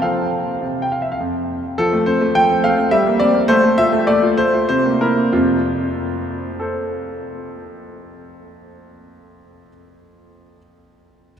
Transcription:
grand piano
0.02 F3 C4 A4 F5
0.61 C3
0.82 G5
0.92 F5
1.02 E5
1.12 F5
1.20 F2
1.78 F3 A4
1.93 A3
2.06 C4 C5
2.21 A3
2.35 F3 G5
2.50 C4
2.64 A3 F5
2.78 C4
2.91 G3 E5
3.07 A#3
3.20 C4 D5
3.34 A#3
3.48 A3 C5
3.63 A3
3.78 F4 E5
3.92 A3
4.07 A3 D5
4.22 F4
4.38 A3 C5
4.53 F4
4.69 C3 C5
4.85 A#3
5.01 E4 A#4
5.17 A#3
5.32 F2 C3 F4
6.60 A4 C5

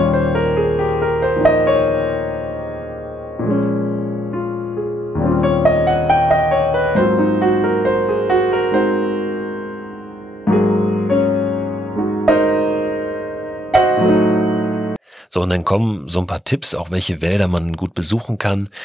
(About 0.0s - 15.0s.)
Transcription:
grand piano
Already playing: D#2 A#2 G3 C#4 F4 C#5
0.13 C5
0.35 A#4
0.57 G#4
0.79 G4
1.02 A#4
1.22 C5
1.36 A#2 F3 A#3 D#4
1.45 D#5
1.67 C#5
3.39 A#2
3.43 F3 G#3
3.50 C#4
4.33 F4
4.77 G#4
5.15 D#2 A#2
5.19 G3 C4
5.25 C#4 F4
5.43 C#5
5.65 D#5
5.87 F#5
6.10 G5
6.31 D#5
6.51 C#5
6.74 B4
6.95 G#2 F#3 A#3 C4 C5
7.00 F4
7.19 D#4
7.41 F#4
7.64 A#4
7.85 C5
8.09 G#4
8.30 F#4
8.53 A#4
8.72 G#3 C4 D#4 F#4 C5
10.47 G#2 F#3 A#3
10.52 G#4
11.10 C#4 C#5
11.95 G#3 D#4 F#4
12.28 D#4 A#4 C5 D#5
13.74 F#4 C5 D#5 F#5
13.97 A2 F#3
14.05 A3 D#4

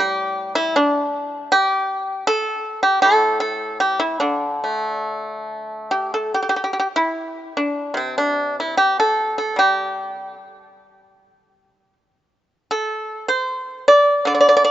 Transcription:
pipa
Already playing: A2 G3
0.00 G4
0.55 E4
0.76 D4
1.52 G4
2.27 A4
2.83 G4
3.02 A2 A4
3.40 A4
3.80 G4
4.00 E4
4.20 D3 D4
4.64 A3
5.91 G4
6.14 A4
6.34 G4
6.42 G4
6.49 G4
6.56 G4
6.64 G4
6.73 G4
6.80 G4
6.96 E4
7.57 D4
7.94 C3 C4
8.18 D4
8.60 E4
8.77 G4
9.00 A4
9.38 A4
9.56 G3 G4
12.71 A4
13.28 C5
13.88 D5
14.25 D3 D5
14.35 D5
14.41 D5
14.49 D5
14.57 D5
14.64 D5

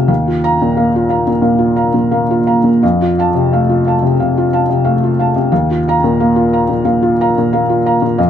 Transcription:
felt piano
Already playing: C3 A3 F4 F5 A5
0.08 D#2 F5
0.28 F4
0.44 F5 A#5
0.62 A#2
0.77 A#3 F5
0.96 F4
1.09 F5 A#5
1.27 A#2
1.42 A#2 F5
1.58 F4
1.76 F5 A#5
1.94 A#2
2.11 A#3 F5
2.31 F4
2.47 F5 A#5
2.64 A#2
2.83 F2 F5
3.02 F4
3.18 F5 A5
3.34 C3
3.52 A3 F5
3.69 F4
3.87 F5 A5
4.03 C3
4.20 C3 F5
4.38 F4
4.53 F5 A5
4.69 C3
4.85 A3 F5
5.03 F4
5.19 F5 A5
5.36 C3
5.52 D#2 F5
5.71 F4
5.88 F5 A#5
6.04 A#2
6.20 A#3 F5
6.36 F4
6.53 F5 A#5
6.69 A#2
6.85 A#2 F5
7.02 F4
7.21 F5 A#5
7.38 A#2
7.53 A#3 F5
7.70 F4
7.86 F5 A#5
8.02 A#2
8.18 F2 F5

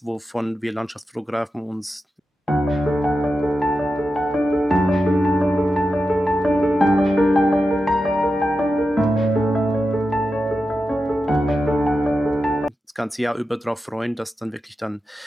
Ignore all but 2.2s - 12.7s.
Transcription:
grand piano
2.48 D2 F#5
2.67 D5
2.86 D4 A4
3.04 F#5
3.24 D5
3.43 A4
3.62 A5
3.79 D5
3.98 A4
4.16 F#5
4.34 D4 D5
4.53 A4
4.71 F#2 A5
4.89 D5
5.06 D4 A4
5.25 A5
5.41 D5
5.58 A4
5.76 A5
5.93 D5
6.10 A4
6.27 A5
6.45 D4 D5
6.63 A4
6.81 G2 G5
6.98 D5
7.17 D4 A#4
7.36 G5
7.53 D5
7.71 A#4
7.87 A#5
8.05 D5
8.23 A#4
8.42 G5
8.59 D4 D5
8.78 A#4
8.97 A2 E5
9.16 C#5
9.35 C#4 A4
9.55 E5
9.74 C#5
9.93 A4
10.12 A5
10.32 C#5
10.51 A4
10.70 E5
10.89 C#4 C#5
11.09 A4
11.28 D2 F#5
11.48 D5
11.67 D4 A4
11.87 F#5
12.06 D5
12.25 A4
12.44 A5
12.64 D5

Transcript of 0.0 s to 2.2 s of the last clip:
wovon wir Landschaftsfotografen uns